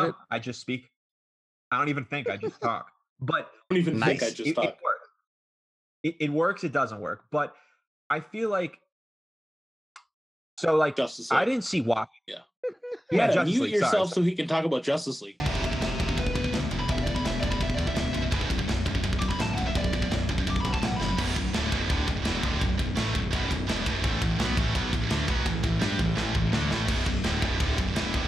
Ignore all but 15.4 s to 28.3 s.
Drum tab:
CC |x---------------|----------------|----------------|----------------|
RD |--x-x-x-x-x-x-x-|x-x-x-x-x-x-x-x-|x-x-x-x-x-x-x-x-|x-x-x-x-x-x-x---|
SD |----o-------o---|----o-------o---|----o-------o---|----o-------o-o-|
BD |oooo--oooooo----|oooo--oooooo----|oooo--oooooo----|oooo--oooooo----|

CC |x---------------|----------------|----------------|----------------|
RD |--x-x-x-x-x-x-x-|x-x-x-x-x-x-x-x-|x-x-x-x-x-x-x-x-|x-x-x-x---------|
SD |----o-------o---|----o-------o---|----o-------o---|----o---o---o-o-|
BD |o-o---o-o-o---o-|o-o---o-o-o---o-|o-o---o-o-o---o-|o-o---o---o-----|

CC |x---------------|
RD |x-x-x-x-x-x-x-x-|
SD |----o-------o---|
BD |o-o---o-o-o---o-|